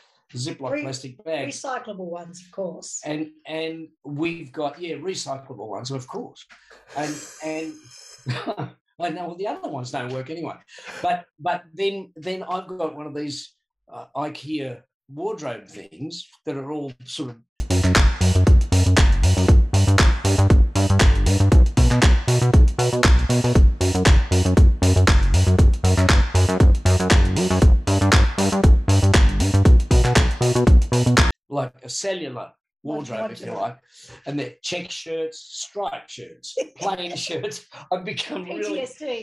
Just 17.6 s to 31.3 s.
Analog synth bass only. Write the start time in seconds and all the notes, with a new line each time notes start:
17.70 F#2
17.84 F#2
17.96 F#1
18.21 F#2
18.35 F#2
18.47 F#1
18.72 F#2
18.86 F#2
18.97 F#1
19.22 F#2
19.37 F#2
19.48 G1
19.73 G2
19.87 G2
19.99 G1
20.24 G2
20.38 G2
20.50 G1
20.75 G2
20.90 G2
21.01 G1
21.26 G2
21.40 G2
21.52 B1
21.77 B2
21.91 B2
22.03 B1
22.28 B2
22.42 B2
22.53 B1
22.78 B2
22.93 B2
23.04 B1
23.29 B2
23.44 B2
23.55 F#1
23.81 F#2
23.94 F#2
24.06 F#1
24.31 F#2
24.45 F#2
24.57 F#1
24.82 F#2
24.96 F#2
25.08 F#1
25.32 F#2
25.47 F#2
25.58 F#1
25.83 F#2
25.97 F#2
26.09 F#1
26.34 F#2
26.49 F#2
26.60 F#1
26.85 F#2
26.99 F#2
27.11 F#1
27.36 F#2
27.50 F#2
27.62 G1
27.87 G2
28.01 G2
28.13 G1
28.38 G2
28.52 G2
28.63 G1
28.88 G2
29.03 G2
29.14 G1
29.39 G2
29.54 G2
29.65 B1
29.91 B2
30.04 B2
30.16 B1
30.41 B2
30.55 B2
30.67 B1
30.92 B2
31.06 B2
31.18 B1